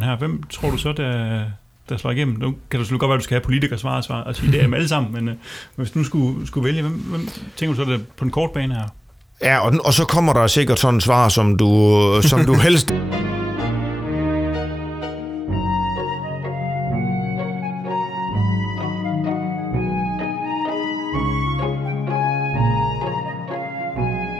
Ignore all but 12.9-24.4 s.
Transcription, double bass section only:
Already playing: F#1
13.11 G#1
13.58 A#1
14.06 D#2
15.50 F#1
16.92 A#1
18.32 G#1
19.73 B1
21.14 C#2
22.55 A#1
23.96 B1

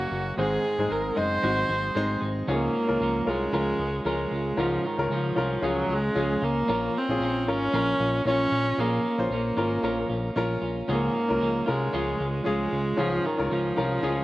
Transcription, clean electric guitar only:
Already playing: F#3 A#3 C#4
0.11 F#3 A#3 C#4 F#4
0.37 G#2 D#3 G#3 C4 D#4 G#4
0.63 G#3 C4 D#4 G#4
0.89 G#3 C4 D#4 G#4
1.15 G#3 C4 D#4 G#4
1.42 G#2 D#3 G#3 C4 D#4 G#4
1.68 G#3 C4 D#4 G#4
1.94 G#3 C4 D#4 G#4
2.21 G#3 C4 D#4 G#4
2.47 C#3 F3 G#3 C#4 F4
2.73 G#3 C#4 F4
3.00 F3 G#3 C#4 F4
3.27 G#3 C#4 F4
3.53 C#3 F3 G#3 C#4 F4
3.79 G#3 C#4 F4
4.05 F3 G#3 C#4 F4
4.31 G#3 C#4 F4
4.57 C#3 F3 G#3 C#4 F4
4.84 G#3 C#4 F4
5.11 F3 G#3 C#4 F4
5.36 G#3 C#4 F4
5.63 C#3 F3 G#3 C#4 F4
5.89 G#3 C#4 F4
6.14 F3 G#3 C#4 F4
6.42 G#3 C#4 F4
6.67 A#2 F3 A#3 C#4 F4
6.95 A#3 C#4 F4
7.20 F3 A#3 C#4 F4
7.47 A#3 C#4 F4
7.73 A#2 F3 A#3 C#4 F4
7.99 A#3 C#4 F4
8.25 F3 A#3 C#4 F4
8.52 A#3 C#4 F4
8.78 A#2 F3 A#3 C#4 F4
9.04 A#3 C#4 F4
9.31 F3 A#3 C#4 F4
9.57 A#3 C#4 F4
9.83 A#2 F3 A#3 C#4 F4
10.09 A#3 C#4 F4
10.36 F3 A#3 C#4 F4
10.62 A#3 C#4 F4
10.88 C#3 F3 G#3 C#4 F4
11.13 G#3 C#4 F4
11.41 F3 G#3 C#4 F4
11.66 G#3 C#4 F4
11.93 C#3 F3 G#3 C#4 F4
12.18 G#3 C#4 F4
12.44 F3 G#3 C#4 F4
12.71 G#3 C#4 F4
12.98 C#3 F3 G#3 C#4 F4
13.24 G#3 C#4 F4
13.50 F3 G#3 C#4 F4
13.76 G#3 C#4 F4
14.02 C#3 F3 G#3 C#4 F4

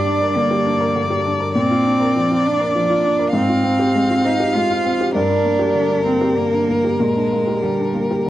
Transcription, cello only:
Already playing: D4
0.37 A#3
1.56 C4
2.45 D4
2.75 D4
3.33 C4
4.25 D#4
4.54 F4
5.14 D4
6.06 C4
6.36 A#3
7.00 G#3
7.62 G3

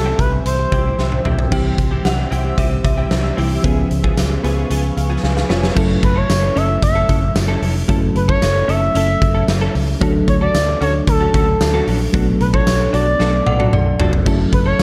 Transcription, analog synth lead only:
Already playing: A4
0.19 B4
0.46 C5
6.04 B4
6.17 C#5
6.57 E5
6.83 E5
8.16 B4
8.29 C#5
8.69 E5
8.95 E5
10.29 C#5
10.42 D5
10.82 C#5
11.08 A4
11.34 A4
12.40 B4
12.54 C#5
12.94 D5
14.53 B4
14.66 C#5

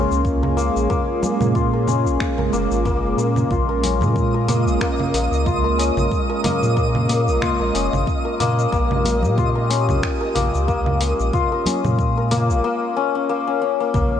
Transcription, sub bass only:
0.11 C#2
0.76 A#1
1.41 A#2
2.06 A#1
2.38 A#1
2.53 F1
2.71 G#1
3.03 F1
3.17 A#2
3.51 A#1
4.00 A#2
4.66 A#1
5.14 A#1
5.31 C#2
5.97 A#1
6.62 A#2
7.28 A#1
7.60 A#1
7.75 F1
7.93 G#1
8.40 A#2
8.72 A#1
9.23 A#2
9.89 A#1
10.36 A#1
10.55 C#2
11.20 A#1
11.85 A#2
12.50 A#1
13.94 A#1

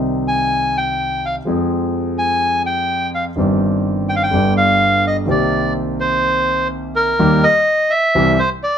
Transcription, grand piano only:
Already playing: C2 C3 D#3 G3 C4 D#4
1.45 F2 F3 G#3 C4 G#4
3.35 G1 G2 D#3 G3 C4
3.40 G4
4.31 G1 G2 D3 G3 B3 G4
5.26 C2 C3 D#3 A#3 C4 G4
7.19 D#2 D#3 G3 A#3 G4
8.15 C2 C3 E3 G3 C4 G4

